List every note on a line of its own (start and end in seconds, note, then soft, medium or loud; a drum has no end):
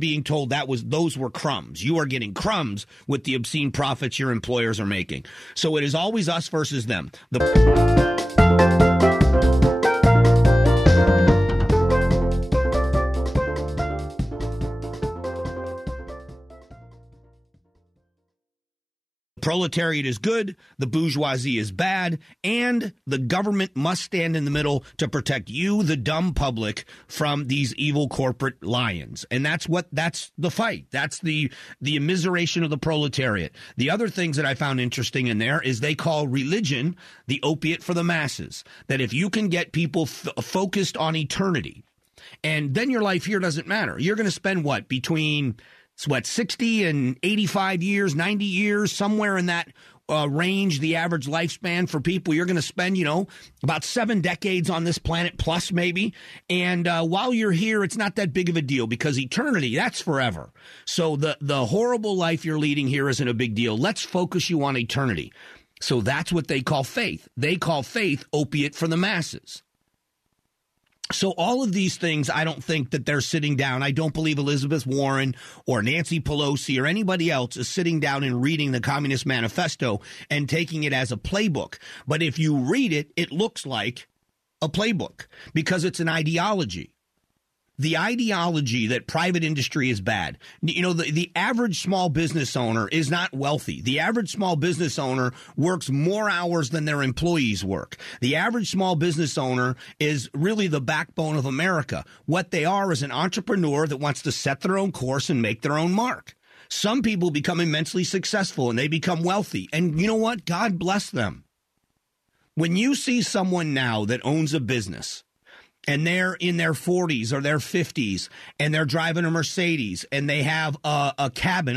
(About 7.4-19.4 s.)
7.40 7.53 D4 loud
7.40 7.53 F4 medium
7.40 7.53 A4 loud
7.40 7.55 C5 loud
7.46 closed hi-hat medium
7.54 7.73 A1 loud
7.54 7.76 A4 loud
7.54 kick loud
7.54 closed hi-hat medium
7.66 7.72 D4 medium
7.66 7.72 F4 medium
7.66 7.72 A4 loud
7.74 7.93 A1 medium
7.74 7.89 D4 medium
7.74 8.28 F4 medium
7.74 7.89 F4 medium
7.74 7.89 A4 medium
7.74 closed hi-hat loud
7.88 closed hi-hat medium
7.96 8.28 D4 loud
7.96 8.29 F4 medium
7.96 8.29 C5 loud
7.96 kick loud
7.96 closed hi-hat medium
8.18 cross-stick medium
8.18 closed hi-hat loud
8.29 closed hi-hat medium
8.38 9.07 F2 loud
8.38 8.58 A4 medium
8.38 8.57 F5 loud
8.38 kick loud
8.38 closed hi-hat medium
8.49 8.55 C4 medium
8.49 8.55 F4 medium
8.49 8.55 A4 medium
8.59 8.72 C4 medium
8.59 8.72 F4 medium
8.59 8.72 G4 medium
8.59 8.78 C5 medium
8.59 8.78 A5 medium
8.59 cross-stick loud
8.59 closed hi-hat medium
8.71 closed hi-hat medium
8.80 8.93 C4 medium
8.80 8.93 F4 medium
8.80 8.93 A4 medium
8.80 8.99 A4 medium
8.80 8.99 F5 loud
8.80 kick loud
8.80 closed hi-hat medium
9.00 9.19 C4 medium
9.00 9.20 F4 medium
9.00 9.20 G4 medium
9.00 9.80 G4 medium
9.00 9.80 E5 loud
9.00 cross-stick medium
9.00 closed hi-hat medium
9.11 closed hi-hat medium
9.20 9.38 C2 loud
9.20 kick loud
9.20 closed hi-hat medium
9.33 9.38 C4 medium
9.33 9.38 F4 medium
9.33 9.38 C5 medium
9.42 9.59 C2 medium
9.42 9.55 C4 medium
9.42 9.55 F4 medium
9.42 9.56 A4 medium
9.42 closed hi-hat medium
9.52 closed hi-hat medium
9.62 9.95 C4 medium
9.62 9.95 F4 medium
9.62 9.95 A4 loud
9.62 kick loud
9.62 closed hi-hat medium
9.83 9.93 A#4 medium
9.83 9.94 G5 medium
9.83 cross-stick loud
9.83 closed hi-hat medium
9.94 closed hi-hat medium
10.03 10.72 A#1 loud
10.03 11.25 A#4 medium
10.03 11.25 F5 loud
10.03 kick loud
10.03 closed hi-hat medium
10.15 10.20 D4 medium
10.15 10.21 F4 medium
10.15 10.21 A#4 medium
10.24 10.38 D4 medium
10.24 10.38 F4 medium
10.24 10.38 A#4 medium
10.24 cross-stick medium
10.24 closed hi-hat medium
10.36 closed hi-hat medium
10.45 10.58 D4 medium
10.45 10.58 F4 medium
10.45 10.59 G4 medium
10.45 10.66 C5 medium
10.45 kick medium
10.45 closed hi-hat medium
10.65 10.85 D4 medium
10.65 10.85 F4 medium
10.65 10.85 A#4 loud
10.65 10.88 D5 loud
10.65 closed hi-hat medium
10.77 closed hi-hat medium
10.86 11.03 F2 loud
10.86 11.06 C5 loud
10.86 kick loud
10.86 snare medium
10.97 11.03 D4 medium
10.97 11.03 F4 medium
10.97 11.03 A#4 medium
11.06 11.24 F2 medium
11.06 11.20 D4 medium
11.06 11.20 F4 medium
11.06 11.21 A#4 medium
11.06 11.29 C5 loud
11.06 high tom medium
11.18 high tom medium
11.27 11.47 G1 medium
11.27 11.59 D4 loud
11.27 11.60 F4 medium
11.27 11.60 A#4 loud
11.27 11.69 A#4 medium
11.27 kick loud
11.27 mid tom loud
11.49 11.67 F1 medium
11.49 floor tom loud
11.60 floor tom medium
11.69 12.38 F1 loud
11.69 11.81 A4 medium
11.69 kick loud
11.69 closed hi-hat medium
11.80 11.86 C4 medium
11.80 11.87 F4 medium
11.80 11.87 A4 medium
11.89 12.03 C4 medium
11.89 12.03 F4 medium
11.89 12.03 A4 medium
11.89 12.30 C5 medium
11.89 cross-stick medium
11.89 closed hi-hat medium
12.01 closed hi-hat medium
12.10 12.17 C4 medium
12.10 12.18 F4 medium
12.10 12.18 A4 medium
12.10 kick medium
12.10 cross-stick medium
12.10 closed hi-hat medium
12.21 12.47 C4 medium
12.21 12.47 F4 medium
12.21 12.47 A4 medium
12.31 closed hi-hat medium
12.42 closed hi-hat soft
12.51 12.70 C2 medium
12.51 12.63 C5 medium
12.51 kick loud
12.51 closed hi-hat medium
12.64 12.70 C4 medium
12.64 12.70 F4 medium
12.64 12.70 A4 medium
12.72 13.25 C2 medium
12.72 12.87 C4 medium
12.72 12.87 F4 medium
12.72 12.87 A4 medium
12.72 12.94 D5 medium
12.72 cross-stick medium
12.72 closed hi-hat medium
12.84 closed hi-hat soft
12.93 13.07 C4 medium
12.93 13.08 F4 medium
12.93 13.08 G4 medium
12.93 13.33 D5 medium
12.93 kick medium
12.93 closed hi-hat medium
13.14 13.34 C4 medium
13.14 13.35 F4 medium
13.14 13.35 A4 medium
13.14 closed hi-hat medium
13.25 cross-stick medium
13.25 closed hi-hat medium
13.35 14.05 D2 medium
13.35 13.80 C5 medium
13.35 kick loud
13.35 closed hi-hat medium
13.47 13.53 D4 medium
13.47 13.53 F4 medium
13.47 13.53 A4 medium
13.56 13.70 D4 medium
13.56 13.70 F4 medium
13.56 13.71 A4 medium
13.56 cross-stick medium
13.56 closed hi-hat medium
13.68 closed hi-hat medium
13.77 13.85 D4 medium
13.77 13.85 F4 medium
13.77 13.85 A4 medium
13.77 14.79 F5 medium
13.77 kick medium
13.77 cross-stick medium
13.77 closed hi-hat soft
13.90 14.14 D4 medium
13.90 14.14 F4 medium
13.90 14.15 G4 medium
13.99 closed hi-hat medium
14.10 closed hi-hat medium
14.19 14.37 A1 medium
14.19 kick loud
14.19 closed hi-hat medium
14.31 14.37 D4 medium
14.31 14.37 F4 medium
14.31 14.37 A4 medium
14.40 14.92 A1 medium
14.40 14.54 D4 medium
14.40 14.54 F4 medium
14.40 14.55 A4 medium
14.40 cross-stick medium
14.40 closed hi-hat medium
14.52 closed hi-hat medium
14.61 14.75 D4 medium
14.61 14.75 F4 medium
14.61 14.75 A4 medium
14.61 kick medium
14.61 closed hi-hat medium
14.82 15.01 D4 medium
14.82 15.02 F4 medium
14.82 15.02 A4 medium
14.82 closed hi-hat medium
14.93 cross-stick medium
14.93 closed hi-hat medium
15.02 15.72 F2 medium
15.02 15.12 A4 medium
15.02 kick medium
15.02 closed hi-hat medium
15.15 15.21 C4 medium
15.15 15.21 F4 medium
15.15 15.21 A4 medium
15.24 15.37 C4 medium
15.24 15.37 F4 medium
15.24 15.38 G4 medium
15.24 15.32 C5 medium
15.24 cross-stick medium
15.24 closed hi-hat medium
15.34 15.38 C5 medium
15.34 closed hi-hat medium
15.39 15.46 C5 medium
15.45 15.52 C4 medium
15.45 15.52 F4 medium
15.45 15.52 C5 medium
15.45 15.55 C5 medium
15.45 kick medium
15.45 cross-stick medium
15.45 closed hi-hat medium
15.57 15.81 C4 medium
15.57 15.81 F4 medium
15.57 15.81 G4 medium
15.57 15.63 C5 medium
15.64 15.70 C5 medium
15.64 closed hi-hat medium
15.71 15.79 C5 medium
15.77 closed hi-hat medium
15.87 16.04 C2 medium
15.87 15.98 C5 medium
15.87 kick loud
15.87 closed hi-hat medium
15.98 16.04 C4 medium
15.98 16.04 F4 medium
15.98 16.04 A4 medium
16.07 16.59 C2 medium
16.07 16.21 C4 medium
16.07 16.21 F4 medium
16.07 16.21 A4 medium
16.07 16.52 D5 medium
16.07 cross-stick medium
16.07 closed hi-hat medium
16.20 closed hi-hat soft
16.29 16.42 C4 medium
16.29 16.42 F4 medium
16.29 16.42 A4 medium
16.29 kick medium
16.29 closed hi-hat medium
16.50 16.69 C4 medium
16.50 16.69 F4 medium
16.50 16.69 A4 medium
16.50 16.71 E5 medium
16.50 closed hi-hat medium
16.61 cross-stick medium
16.61 closed hi-hat soft
16.70 17.40 A#1 medium
16.70 17.92 F5 medium
16.70 kick medium
16.70 closed hi-hat soft
16.81 16.87 D4 medium
16.81 16.87 F4 medium
16.81 16.87 A#4 medium
16.91 17.05 D4 medium
16.91 17.05 F4 medium
16.91 17.05 A#4 medium
16.91 cross-stick medium
16.91 closed hi-hat medium
17.03 closed hi-hat medium
17.12 17.19 D4 medium
17.12 17.19 F4 medium
17.12 17.19 A#4 medium
17.12 kick medium
17.12 closed hi-hat soft
17.23 17.48 D4 medium
17.23 17.49 F4 medium
17.23 17.49 A#4 medium
17.33 closed hi-hat medium
17.45 closed hi-hat soft
17.54 17.71 F2 medium
17.54 kick medium
17.54 closed hi-hat medium
17.65 17.71 D4 medium
17.65 17.71 F4 medium
17.65 17.71 A#4 medium
17.75 18.27 F2 medium
17.75 17.88 D4 medium
17.75 17.88 F4 medium
17.75 17.88 A4 medium
17.75 cross-stick medium
17.75 closed hi-hat medium
17.86 closed hi-hat soft
17.96 18.09 D4 medium
17.96 18.09 F4 medium
17.96 18.10 C5 medium
17.96 kick medium
17.96 closed hi-hat medium
18.17 18.36 D4 medium
18.17 18.36 F4 medium
18.17 18.36 A#4 medium
18.17 closed hi-hat medium
18.28 cross-stick medium
18.28 closed hi-hat soft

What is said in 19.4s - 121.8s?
proletariat is good, the bourgeoisie is bad, and the government must stand in the middle to protect you, the dumb public, from these evil corporate lions. And that's what, that's the fight. That's the, the immiseration of the proletariat. The other things that I found interesting in there is they call re- religion, the opiate for the masses. That if you can get people f- focused on eternity, and then your life here doesn't matter. You're going to spend what between what 60 and 85 years, 90 years, somewhere in that uh, range, the average lifespan for people. You're going to spend, you know, about seven decades on this planet plus maybe. And uh, while you're here, it's not that big of a deal because eternity, that's forever. So the, the horrible life you're leading here isn't a big deal. Let's focus you on eternity. So that's what they call faith. They call faith opiate for the masses. So all of these things, I don't think that they're sitting down. I don't believe Elizabeth Warren or Nancy Pelosi or anybody else is sitting down and reading the Communist Manifesto and taking it as a playbook. But if you read it, it looks like a playbook because it's an ideology the ideology that private industry is bad. You know, the, the average small business owner is not wealthy. The average small business owner works more hours than their employees work. The average small business owner is really the backbone of America. What they are is an entrepreneur that wants to set their own course and make their own mark. Some people become immensely successful and they become wealthy. And you know what? God bless them. When you see someone now that owns a business, and they're in their 40s or their 50s and they're driving a Mercedes and they have a, a, cabin